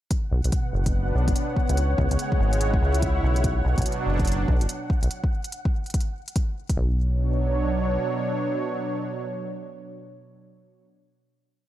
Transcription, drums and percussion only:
0.11 kick, closed hi-hat
0.44 closed hi-hat
0.52 kick, closed hi-hat
0.86 kick, closed hi-hat
1.28 kick, closed hi-hat
1.36 closed hi-hat
1.56 kick
1.69 closed hi-hat
1.77 closed hi-hat
1.98 kick
2.11 closed hi-hat
2.19 closed hi-hat
2.32 kick
2.53 closed hi-hat
2.61 closed hi-hat
2.74 kick
2.94 closed hi-hat
3.02 kick, closed hi-hat
3.36 closed hi-hat
3.44 kick, closed hi-hat
3.78 kick, closed hi-hat
3.82 closed hi-hat
3.86 closed hi-hat
3.92 closed hi-hat
4.19 kick, closed hi-hat
4.25 closed hi-hat
4.27 closed hi-hat
4.32 closed hi-hat
4.48 kick
4.61 closed hi-hat
4.69 closed hi-hat
4.90 kick
5.03 closed hi-hat
5.11 closed hi-hat
5.24 kick
5.44 closed hi-hat
5.52 closed hi-hat
5.65 kick
5.86 closed hi-hat
5.90 closed hi-hat
5.94 kick, closed hi-hat
6.00 closed hi-hat
6.28 closed hi-hat
6.36 kick, closed hi-hat
6.69 kick, closed hi-hat

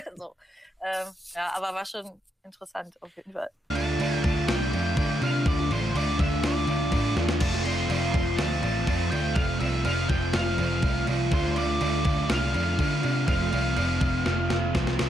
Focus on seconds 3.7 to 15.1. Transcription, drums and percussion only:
3.75 crash
4.00 crash
4.24 kick, crash
4.48 snare, crash
4.73 crash
4.97 kick, crash
5.22 crash
5.46 kick, crash
5.59 snare
5.71 crash
5.96 crash
6.19 kick, crash
6.44 snare, crash
6.67 crash
6.92 kick, crash
7.17 snare
7.29 snare
7.40 kick, crash
7.54 snare
7.66 crash
7.90 crash
8.14 kick, crash
8.38 snare, crash
8.63 crash
8.87 kick, crash
9.12 crash
9.36 kick, crash
9.60 crash
9.85 crash
10.09 kick, crash
10.33 snare, crash
10.58 crash
10.82 kick, crash
11.07 crash
11.31 kick, crash
11.56 crash
11.81 crash
12.05 kick, crash
12.30 snare, crash
12.54 crash
12.79 kick, crash
13.03 crash
13.28 kick, crash
13.41 snare
13.53 crash
13.77 crash
14.01 kick, crash
14.26 snare
14.50 snare
14.75 kick, snare
14.87 snare
14.99 snare

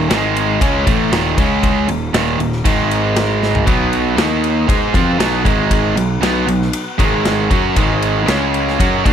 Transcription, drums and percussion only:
0.11 snare, ride
0.37 ride
0.61 kick, ride
0.87 kick, ride
1.13 snare, ride
1.38 kick, ride
1.63 kick, ride
1.89 ride
2.14 snare, ride
2.40 ride
2.52 snare
2.65 kick, ride
2.91 ride
3.16 snare, ride
3.43 snare
3.55 floor tom
3.67 kick, ride
3.93 ride
4.18 snare, ride
4.44 ride
4.69 kick, ride
4.94 kick, ride
5.20 snare, ride
5.45 kick, ride
5.71 kick, ride
5.97 ride
6.23 snare, ride
6.48 ride
6.62 snare
6.73 ride
6.99 kick, ride
7.25 snare, ride
7.51 kick, ride
7.76 kick, ride
8.02 ride
8.28 snare, ride
8.54 ride
8.68 snare
8.80 kick, ride
9.05 kick, ride

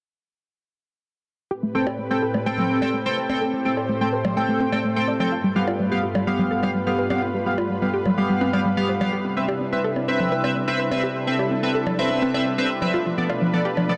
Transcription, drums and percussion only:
1.87 high bongo
2.34 high bongo
2.58 low conga
2.82 high bongo
3.29 high bongo, high conga
3.77 high bongo
4.25 high bongo, low conga
4.60 high conga
4.72 high bongo
5.20 high bongo, low conga
5.67 high bongo
6.15 high bongo
6.39 low conga
6.63 high bongo
7.10 high bongo, high conga
7.58 high bongo
8.06 high bongo, low conga
8.41 high conga
8.53 high bongo
9.01 high bongo, low conga
9.48 high bongo
9.96 high bongo
10.20 low conga
10.44 high bongo
10.91 high bongo, high conga
11.39 high bongo
11.87 high bongo, low conga
12.22 high conga
12.34 high bongo
12.82 high bongo, low conga
13.29 high bongo
13.77 high bongo

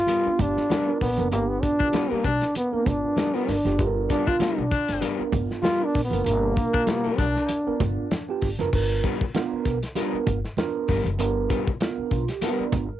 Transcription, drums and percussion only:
0.08 closed hi-hat, muted conga
0.39 kick, closed hi-hat, muted conga, low conga
0.57 snare
0.70 snare, closed hi-hat, high conga
1.01 kick, snare, open hi-hat
1.18 closed hi-hat, high conga
1.32 closed hi-hat, muted conga
1.63 kick, closed hi-hat
1.80 kick
1.93 snare, closed hi-hat, high conga
2.24 kick, closed hi-hat
2.41 snare, closed hi-hat
2.55 closed hi-hat, muted conga
2.86 kick, snare, closed hi-hat, muted conga, low conga
3.17 snare, closed hi-hat, high conga
3.48 snare, open hi-hat
3.65 snare, closed hi-hat, high conga
3.79 kick, closed hi-hat, muted conga
4.10 kick, closed hi-hat
4.27 kick
4.40 snare, closed hi-hat, high conga
4.71 kick, snare, closed hi-hat
4.88 snare, closed hi-hat
5.02 closed hi-hat, muted conga
5.32 kick, closed hi-hat, muted conga, low conga
5.51 snare
5.62 snare, closed hi-hat, high conga
5.95 kick, snare, open hi-hat
6.11 closed hi-hat, high conga
6.24 closed hi-hat, muted conga
6.56 kick, closed hi-hat, muted conga
6.74 kick
6.87 snare, closed hi-hat, high conga
7.18 kick, closed hi-hat
7.36 snare
7.48 closed hi-hat, muted conga
7.80 kick, snare, closed hi-hat, muted conga, low conga
8.11 snare, closed hi-hat, high conga
8.41 kick, snare, open hi-hat
8.59 snare, closed hi-hat, high conga
8.73 kick, crash, muted conga
9.04 kick, closed hi-hat
9.21 kick
9.35 snare, closed hi-hat, high conga
9.65 kick, snare, closed hi-hat
9.83 snare, closed hi-hat
9.96 closed hi-hat, muted conga
10.27 kick, closed hi-hat, muted conga, low conga
10.45 snare
10.57 snare, closed hi-hat, high conga
10.88 kick, snare, open hi-hat
11.05 closed hi-hat, high conga
11.19 closed hi-hat, muted conga
11.50 kick, closed hi-hat
11.67 kick
11.80 snare, closed hi-hat, high conga
12.11 kick, closed hi-hat
12.28 snare, closed hi-hat
12.42 closed hi-hat, muted conga
12.72 kick, snare, closed hi-hat, muted conga, low conga

